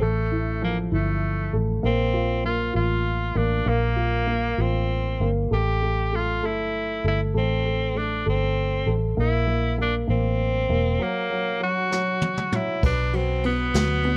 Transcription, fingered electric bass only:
0.01 A1
0.92 G1
1.53 A1
1.84 A#1
2.75 A1
3.36 A1
3.66 A#1
4.58 A1
5.20 G1
5.51 A1
6.43 G1
7.04 G1
7.35 A1
8.26 G1
8.86 A1
9.18 A#1
10.09 A1
10.69 E1
12.83 B1
13.74 D2

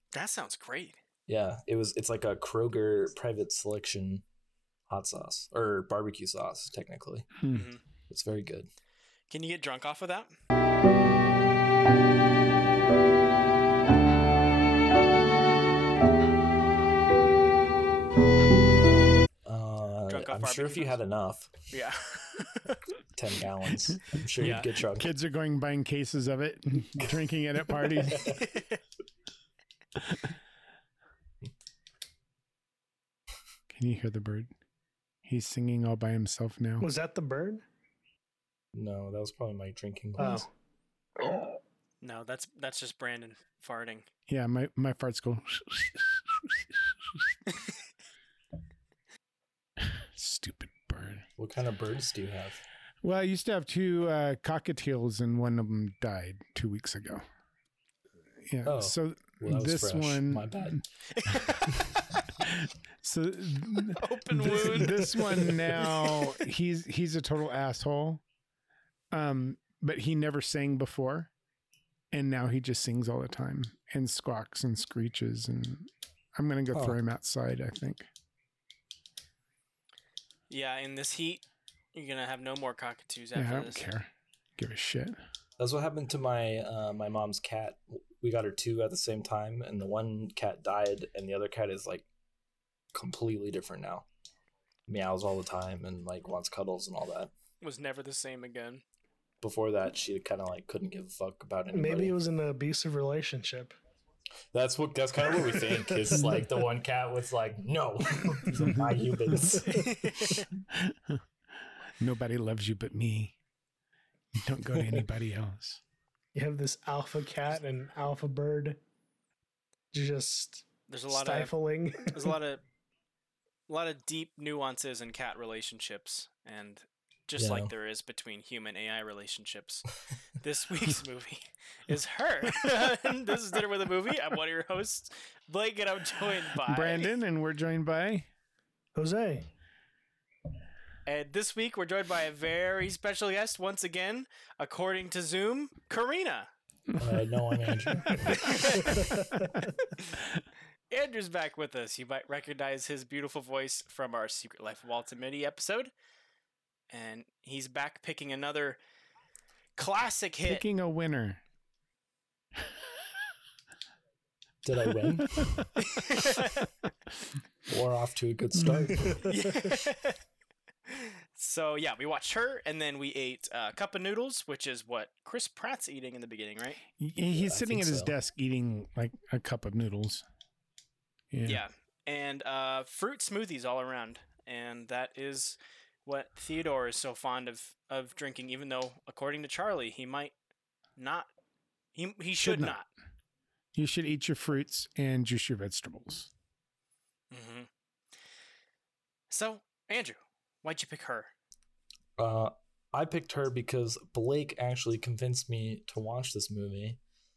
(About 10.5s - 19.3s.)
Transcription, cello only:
Already playing: E4
10.83 F#4
11.34 G4
11.86 D4
12.87 E4
13.91 D4
14.93 F#4
16.01 G4

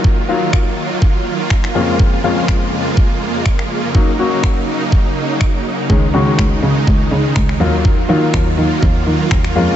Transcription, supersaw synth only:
Already playing: D#3 F#3 A#3 F4
1.75 F2 C#3 G#3
3.95 F#3 D#4
5.90 D#3 G#3 D#4
7.61 F#3 A#3 F4
9.56 C#3 G#3

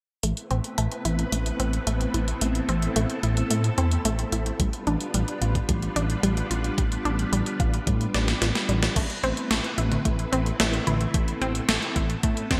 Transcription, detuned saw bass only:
0.23 A1
0.51 A1
0.78 A1
1.05 A1
1.32 A1
1.60 A1
1.87 A1
2.14 A1
2.41 A1
2.69 A1
2.96 A1
3.23 A1
3.50 A2
3.78 E2
4.05 A1
4.32 A1
4.60 A1
4.87 A1
5.14 A1
5.41 A1
5.69 A1
5.96 A1
6.23 A1
6.51 A1
6.78 A1
7.05 A1
7.32 A1
7.60 A1
7.87 A2
8.14 A1
8.42 A1
8.69 A1
8.96 A1
9.23 A1
9.51 A1
9.78 A1
10.05 A1
10.33 A1
10.60 A1
10.87 A1
11.14 A1
11.41 A1
11.69 A1
11.96 A1
12.23 A2
12.51 E2

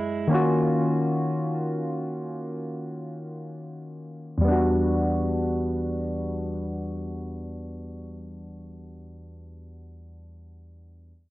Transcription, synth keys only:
0.27 D#3 A#3 C#4
0.33 F4 F#4
4.38 E2 G3
4.45 B3 D4
4.51 F#4

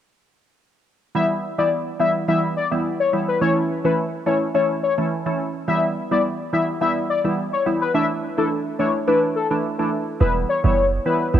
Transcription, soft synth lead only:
1.15 E5
1.59 D5
2.00 E5
2.28 E5
2.57 D5
3.00 C#5
3.28 B4
3.42 C#5
3.85 B4
4.27 C#5
4.55 C#5
4.83 C#5
5.68 E5
6.12 D5
6.53 E5
6.81 E5
7.10 D5
7.53 C#5
7.81 B4
7.94 E5
8.38 A4
8.79 C#5
9.08 B4
9.36 A4
10.21 B4
10.49 C#5
10.64 C#5
11.06 B4

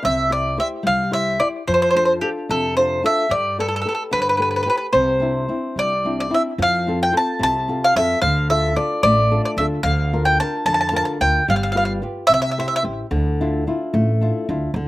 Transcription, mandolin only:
0.05 E5
0.32 D5
0.60 E5
0.87 F5
1.13 E5
1.40 D5
1.68 C5
1.74 C5
1.82 C5
1.91 C5
1.97 C5
2.05 C5
2.21 G4
2.51 A4
2.77 C5
3.06 E5
3.31 D5
3.60 A4
3.68 A4
3.76 A4
3.82 A4
3.89 A4
3.95 A4
4.13 B4
4.22 B4
4.29 B4
4.37 B4
4.42 B4
4.51 B4
4.56 B4
4.63 B4
4.70 B4
4.78 B4
4.93 C5
5.79 D5
6.20 D5
6.34 E5
6.62 F5
7.03 G5
7.17 A5
7.43 A5
7.84 F5
7.96 E5
8.22 F5
8.50 E5
8.76 D5
9.03 D5
9.45 D5
9.58 E5
9.83 F5
10.25 G5
10.40 A5
10.66 A5
10.74 A5
10.81 A5
10.89 A5
10.96 A5
11.05 A5
11.21 G5
11.50 F5
11.56 F5
11.63 F5
11.72 F5
11.77 F5
11.85 F5
12.27 E5
12.34 E5
12.42 E5
12.51 E5
12.60 E5
12.68 E5
12.76 E5

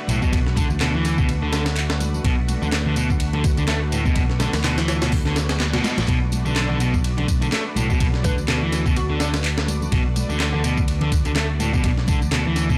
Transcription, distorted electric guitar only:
0.09 A2
0.22 B2
0.33 B2
0.57 D3
0.81 B2
0.94 E3
1.18 B2
1.42 D3
1.53 D3
2.25 B2
2.62 D3
2.86 D3
2.97 B2
3.34 D3
3.58 D3
3.68 A3
3.92 A2
4.06 B2
4.16 B2
4.40 D3
4.64 B2
4.78 E3
5.02 B2
5.26 D3
5.74 B2
5.84 B2
6.08 B2
6.46 D3
6.69 D3
6.81 B2
7.18 D3
7.42 D3
7.52 A3
7.76 A2
7.90 B2
8.00 B2
8.24 D3
8.48 B2
8.62 E3
8.86 B2
9.10 D3
9.20 D3
9.92 B2
10.30 D3
10.54 D3
10.64 B2
11.02 D3
11.26 D3
11.36 A3
11.60 A2
11.74 B2
11.84 B2
12.08 D3
12.32 B2
12.46 E3
12.69 B2

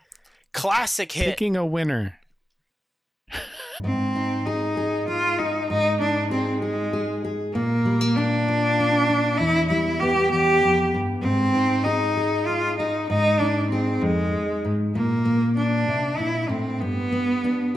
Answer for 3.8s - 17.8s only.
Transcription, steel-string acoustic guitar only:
3.84 G#2
4.16 D#4
4.47 G#4
4.77 G#4
5.08 D#4
5.39 G#4
5.70 G#2
6.02 D#4
6.31 G#4
6.62 G#4
6.93 G#4
7.25 G#4
7.55 A#2
7.85 G3
8.01 A#3
8.17 D4
8.48 F4
8.80 D4
9.10 F4
9.39 E2
9.70 G3
10.02 B3
10.32 E2
10.63 F2
10.94 G2
11.23 G#2
11.55 D#4
11.86 G#4
12.17 G#4
12.49 D#4
12.80 G#4
13.10 G#2
13.41 D#4
13.72 G#4
14.01 F2
14.65 G#2
14.95 A#2
15.25 A#3
15.57 D4
15.88 C3
16.19 A#2
16.49 A2
16.81 G2
17.12 B3
17.44 D4

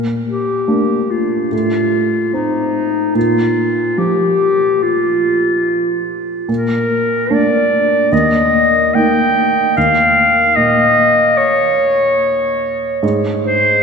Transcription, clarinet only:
0.28 G4
1.11 F4
1.53 F4
2.34 D#4
3.16 F4
3.98 G4
4.83 F4
6.50 A#4
7.33 D5
8.12 D#5
8.95 G5
9.77 F5
10.56 D#5
11.37 C#5
13.43 C5

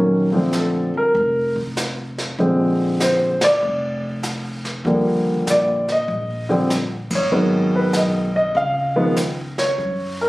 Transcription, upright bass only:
Already playing: A#1
0.94 F2
1.15 F1
2.38 A#1
3.62 F1
4.85 D#2
5.46 A#2
6.08 A#1
7.10 G1
7.32 G#1
7.94 B1
8.55 C#2
9.78 F#2

